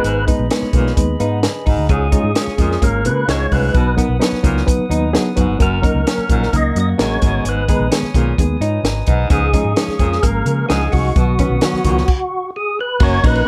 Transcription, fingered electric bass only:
0.04 G#1
0.39 A#1
0.62 muted fingered electric bass stroke
0.73 B1
0.97 D#2
1.20 G#2
1.67 G#1
1.78 D2
1.89 C#2
2.24 G#2
2.47 muted fingered electric bass stroke
2.58 F2
2.82 G#1
3.06 C#3
3.28 C#2
3.52 C2
3.75 B1
4.09 B1
4.32 muted fingered electric bass stroke
4.44 C#2
4.79 muted fingered electric bass stroke
4.90 D#2
5.37 F#2
5.48 G1
5.60 F#1
5.95 C#2
6.18 muted fingered electric bass stroke
6.29 A#1
6.53 C#2
6.75 F#2
6.99 A1
7.22 G#1
7.45 G#1
7.79 A#1
8.03 muted fingered electric bass stroke
8.14 B1
8.38 D#2
8.60 G#2
8.83 G#1
9.07 B1
9.30 C#2
9.64 G#2
9.88 muted fingered electric bass stroke
9.99 F2
10.23 G#1
10.45 C#3
10.70 C#2
10.93 C2
11.16 B1
11.50 B1
11.73 muted fingered electric bass stroke
11.84 C#2
13.00 F#1
13.24 A#1

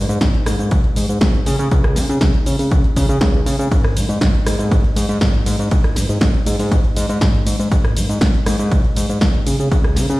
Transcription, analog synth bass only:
0.09 G#2
0.22 G#1
0.46 G#2
0.59 G#2
0.72 G#1
0.84 G#2
0.96 G#2
1.09 G#2
1.21 G#1
1.47 C#3
1.59 C#3
1.72 C#2
1.96 C#3
2.09 C#3
2.22 C#2
2.46 C#3
2.59 C#3
2.71 C#2
2.84 C#3
2.97 C#3
3.09 C#3
3.22 C#2
3.46 C#3
3.59 C#3
3.71 G#1
3.96 G#2
4.09 G#2
4.21 G#1
4.46 G#2
4.59 G#2
4.71 G#1
4.84 G#2
4.96 G#2
5.09 G#2
5.22 G#1
5.46 G#2
5.59 G#2
5.71 G#1
5.96 G#2
6.09 G#2
6.22 G#1
6.46 G#2
6.59 G#2
6.71 G#1
6.84 G#2
6.97 G#2
7.09 G#2
7.22 G#1
7.47 G#2
7.59 G#2
7.72 G#1
7.97 G#2
8.09 G#2
8.21 G#1
8.46 G#2
8.59 G#2
8.72 G#1
8.84 G#2
8.97 G#2
9.10 G#2
9.22 G#1
9.47 C#3
9.60 C#3
9.72 C#2
9.97 C#3
10.10 C#3

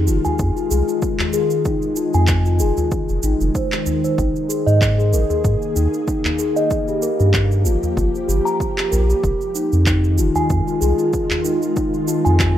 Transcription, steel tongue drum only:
0.07 F4
0.25 G#5
0.56 F4
0.71 G#4
0.88 F4
1.34 G#4
1.65 D#4
1.97 F4
2.14 G#5
2.46 F4
2.60 G#4
2.78 F4
3.24 D#4
3.55 C5
3.87 D#4
4.04 C5
4.18 D#4
4.49 G#4
4.67 D#5
4.99 G#4
5.13 A#4
5.30 G#4
5.76 D#4
6.08 D#4
6.39 G#4
6.56 D#5
6.88 G4
7.02 A#4
7.20 G4
7.65 F4
7.97 F4
8.28 G4
8.45 A#5
8.78 G4
8.92 A#4
9.09 G4
9.55 D#4
9.87 D#4
10.19 F4
10.36 G#5
10.67 F4
10.81 G#4
10.98 F4
11.44 D#4
11.76 D#4
12.08 F4
12.25 G#5

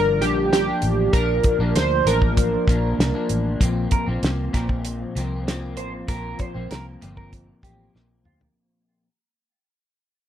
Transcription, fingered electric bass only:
Already playing: G1
0.21 A#1
0.83 A1
1.13 A#1
1.59 A#1
1.75 D2
2.05 A1
2.68 A#1
2.99 C2
3.30 A1
3.61 A#1
4.07 A#1
4.23 C2
4.54 A#1
5.16 C2
5.77 A1
6.08 A#1
6.55 A#1
6.71 C2
7.02 G1
7.63 A1
7.95 A#1
8.26 D2

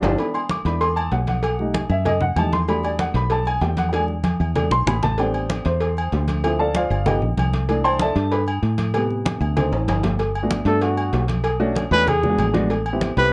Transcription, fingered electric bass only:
0.02 G1
0.65 E2
1.12 B1
1.89 F#2
2.36 E2
3.14 B1
3.61 E2
4.40 E2
4.71 B1
4.86 A1
5.66 E2
6.12 D2
6.90 G1
7.22 A#1
7.37 C2
8.16 G2
8.62 A2
9.40 D2
9.72 A1
9.87 G1
10.65 G2
11.13 B1
11.91 E2
12.38 A1
13.17 C2

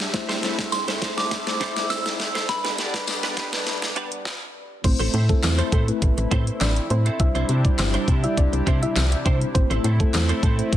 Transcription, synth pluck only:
4.84 C4 C5
5.29 A3 A4
5.73 A3 A4
6.32 C4 C5
6.61 D4 D5
6.91 C4 C5
7.20 E4 E5
7.65 D4 D5
7.78 C4 C5
8.24 E4 E5
8.38 D4 D5
8.82 E4 E5
9.26 C4 C5
9.55 C4 C5
10.00 A3 A4
10.43 A3 A4

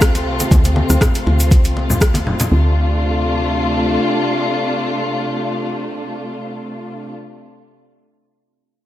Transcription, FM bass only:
Already playing: D2
0.27 C2
0.51 D2
0.90 D2
1.27 D2
1.65 C2
1.90 D2
2.26 D1
2.52 D2

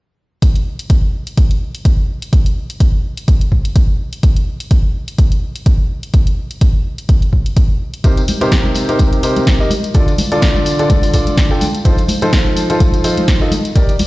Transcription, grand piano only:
8.04 C3 D#4 G4 A#4 C5
8.41 C3 D#4 G4 A#4 C5
8.89 C3 D#4 G4 A#4 C5
9.23 C3 D#4 G4 A#4 C5
9.60 D#4 G4 A#4 D#5
9.95 D3 D4 F4 A4 D5
10.32 D3 D4 F4 A4 D5
10.79 D3 D4 F4 A4 D5
11.14 D3 D4 F4 A4 D5
11.51 D3 D4 F4 A4 G5
11.85 F3 D#4 F4 A4 C5
12.22 F3 D#4 F4 A4 C5
12.70 F3 D#4 F4 A4 C5
13.04 F3 D#4 F4 A4 C5
13.41 D#3 D#4 F4 A4 D#5
13.76 D#3 D#4 G4 A#4 D5

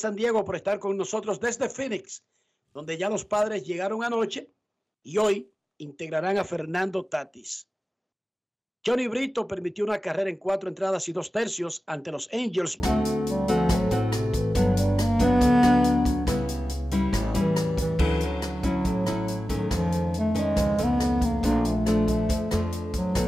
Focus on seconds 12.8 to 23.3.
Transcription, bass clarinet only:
12.88 A3
13.30 G3
13.51 F3
13.75 F#3
13.95 A2
14.17 C3
14.36 E3
14.58 F#3
14.78 G3
15.02 A#3
15.24 B3
17.38 E3
17.81 E3
18.25 F#3
18.66 F#3
19.54 F#3
19.77 F3
20.19 A3
20.39 G#3
20.83 B3
21.25 A#3
21.45 A#3
21.67 A3
22.09 A3
22.98 F#3

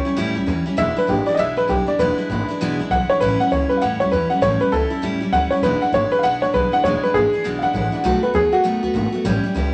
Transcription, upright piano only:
Already playing: C#5
0.78 E5
0.98 B4
1.09 G4
1.27 D5
1.34 D#5
1.39 E5
1.57 B4
1.69 G4
1.88 D5
1.99 B4
2.91 F#5
3.10 C#5
3.20 B4
3.40 F#5
3.52 C#5
3.69 B4
3.77 F5
3.82 F#5
4.00 C#5
4.12 B4
4.30 F#5
4.42 C#5
4.61 B4
4.72 A4
5.33 F#5
5.50 C#5
5.63 B4
5.82 F#5
5.94 C#5
6.12 B4
6.19 F5
6.23 F#5
6.42 C#5
6.54 B4
6.73 F#5
6.84 C#5
7.03 B4
7.14 G#4
7.59 F5
7.63 F#5
8.23 B4
8.35 G#4
8.53 F#4

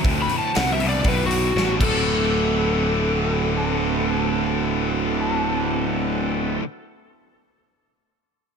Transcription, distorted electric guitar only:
0.04 D2 A2
0.54 D2 B2
0.80 D2 B2
1.04 D2 A2
1.56 D2 B2
1.80 D2 A2 D3

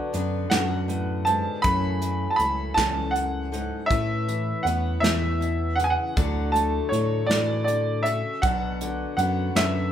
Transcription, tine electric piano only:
0.14 F#2
0.52 F#2
1.65 F#2
2.39 C#2
2.77 C#2
3.90 A2
4.65 E2
5.03 E2
6.17 D2
6.92 A2
7.29 A2
8.43 B1
9.18 F#2
9.56 F#2

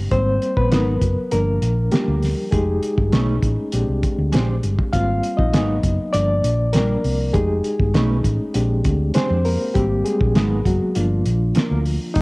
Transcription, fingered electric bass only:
0.12 G#1
0.57 A#1
0.72 G#1
1.01 F#1
1.32 G1
1.62 A#1
2.08 D2
2.52 F1
2.98 G1
3.13 B1
3.42 A1
3.73 A#1
3.88 C2
4.18 D2
4.34 A#1
4.64 G1
4.94 G#1
5.38 A#1
5.54 G#1
5.84 F#1
6.14 G1
6.44 A#1
7.05 C2
7.34 F1
7.80 G1
7.95 B1
8.25 A1
8.55 A#1
8.85 D2
9.15 muted fingered electric bass stroke
9.30 F2
9.75 G#1
10.21 A#1
10.36 G#1
10.65 F#1
10.96 G1
11.26 A#1
11.71 D2
12.16 F1

